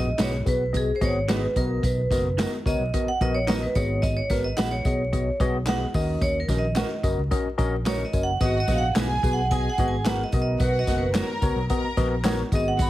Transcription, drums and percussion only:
0.19 snare, clap, closed hi-hat, tambourine
0.46 kick, closed hi-hat, tambourine
0.74 kick, closed hi-hat, tambourine
1.01 kick, snare, closed hi-hat, tambourine
1.28 snare, clap, closed hi-hat, tambourine
1.56 kick, closed hi-hat, tambourine
1.83 kick, closed hi-hat, tambourine
2.11 kick, snare, closed hi-hat, tambourine
2.38 snare, clap, closed hi-hat, tambourine
2.66 kick, closed hi-hat, tambourine
2.94 kick, closed hi-hat
3.21 kick, closed hi-hat
3.48 snare, clap, closed hi-hat, tambourine
3.75 kick, closed hi-hat, tambourine
4.03 kick, closed hi-hat, tambourine
4.30 kick, snare, closed hi-hat, tambourine
4.58 snare, clap, closed hi-hat, tambourine
4.85 kick, closed hi-hat, tambourine
5.13 kick, closed hi-hat
5.40 kick, closed hi-hat, tambourine
5.67 snare, clap, closed hi-hat, tambourine
5.94 kick, open hi-hat, tambourine
6.21 kick, closed hi-hat, tambourine
6.48 kick, snare, closed hi-hat, tambourine
6.76 snare, clap, closed hi-hat, tambourine
7.03 kick, closed hi-hat, tambourine
7.31 kick, closed hi-hat, tambourine
7.58 kick, closed hi-hat, tambourine
7.86 snare, clap, closed hi-hat, tambourine
8.13 kick, closed hi-hat, tambourine
8.41 kick, closed hi-hat, tambourine
8.68 kick, snare, closed hi-hat, tambourine
8.95 snare, clap, closed hi-hat, tambourine
9.23 kick, closed hi-hat, tambourine
9.51 kick, closed hi-hat
9.78 kick, closed hi-hat, tambourine
10.05 snare, clap, closed hi-hat, tambourine
10.32 kick, closed hi-hat, tambourine
10.60 kick, closed hi-hat, tambourine
10.87 kick, snare, closed hi-hat, tambourine
11.14 snare, clap, closed hi-hat, tambourine
11.42 kick, closed hi-hat, tambourine
11.69 kick, closed hi-hat
11.97 kick, snare, closed hi-hat, tambourine
12.24 snare, clap, closed hi-hat, tambourine
12.52 kick, closed hi-hat, tambourine
12.79 kick, closed hi-hat, tambourine

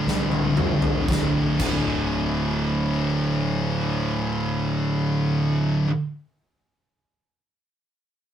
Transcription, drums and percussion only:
0.08 snare
0.32 high tom
0.57 mid tom
0.82 floor tom
1.08 kick, snare
1.60 kick, crash

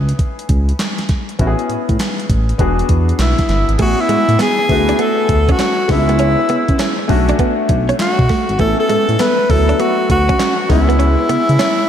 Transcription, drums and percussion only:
0.09 closed hi-hat
0.19 kick, closed hi-hat
0.39 closed hi-hat
0.49 kick, closed hi-hat
0.69 closed hi-hat
0.79 snare, clap, closed hi-hat
0.98 snare, closed hi-hat
1.09 kick, snare, closed hi-hat
1.29 closed hi-hat
1.39 kick, closed hi-hat
1.59 closed hi-hat
1.70 closed hi-hat
1.89 kick, closed hi-hat
1.99 snare, clap, closed hi-hat
2.20 closed hi-hat
2.30 kick, closed hi-hat
2.49 closed hi-hat
2.59 kick, closed hi-hat
2.79 closed hi-hat
2.89 kick, closed hi-hat
3.09 closed hi-hat
3.19 snare, clap, closed hi-hat
3.39 kick, snare, closed hi-hat
3.49 snare, closed hi-hat
3.69 closed hi-hat
3.79 kick, closed hi-hat, crash
4.09 closed hi-hat
4.29 closed hi-hat
4.39 snare, clap, closed hi-hat
4.69 kick, open hi-hat
4.89 closed hi-hat
4.99 closed hi-hat
5.29 kick, closed hi-hat
5.49 kick, closed hi-hat
5.59 snare, clap, closed hi-hat
5.89 kick, snare, open hi-hat
6.09 closed hi-hat
6.19 closed hi-hat
6.49 closed hi-hat
6.68 kick, closed hi-hat
6.79 snare, clap, closed hi-hat
7.09 kick, open hi-hat
7.29 closed hi-hat
7.39 kick, closed hi-hat
7.69 kick, closed hi-hat
7.89 closed hi-hat
7.99 snare, clap, closed hi-hat
8.19 kick
8.29 kick, snare, open hi-hat
8.49 closed hi-hat
8.59 kick, closed hi-hat
8.89 closed hi-hat
9.09 closed hi-hat
9.19 snare, clap, closed hi-hat
9.50 kick, open hi-hat
9.69 closed hi-hat
9.80 closed hi-hat
10.10 kick, closed hi-hat
10.29 kick, closed hi-hat
10.40 snare, clap, closed hi-hat
10.70 kick, snare, open hi-hat
10.90 closed hi-hat
11.00 closed hi-hat
11.29 closed hi-hat
11.49 closed hi-hat
11.59 snare, clap, closed hi-hat

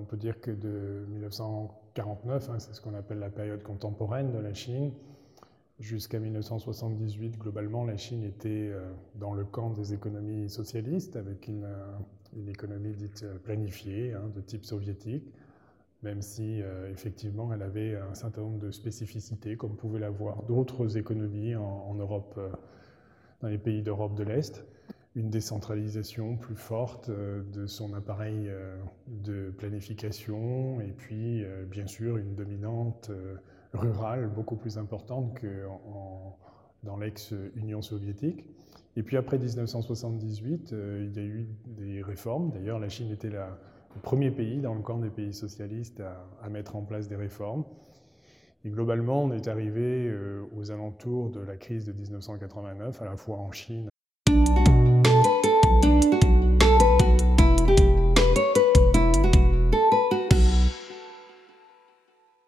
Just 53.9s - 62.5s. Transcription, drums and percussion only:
54.27 kick, closed hi-hat
54.46 closed hi-hat
54.66 kick, closed hi-hat
55.05 snare, closed hi-hat
55.24 closed hi-hat
55.44 closed hi-hat
55.63 kick, closed hi-hat
55.83 closed hi-hat
56.02 closed hi-hat
56.22 kick, closed hi-hat
56.61 snare, closed hi-hat
56.80 closed hi-hat
57.00 kick, closed hi-hat
57.19 closed hi-hat
57.38 kick, closed hi-hat
57.58 closed hi-hat
57.77 kick, closed hi-hat
58.16 snare, closed hi-hat
58.36 closed hi-hat
58.55 closed hi-hat
58.75 kick, closed hi-hat
58.94 closed hi-hat
59.14 closed hi-hat
59.33 kick, closed hi-hat
60.31 kick, crash

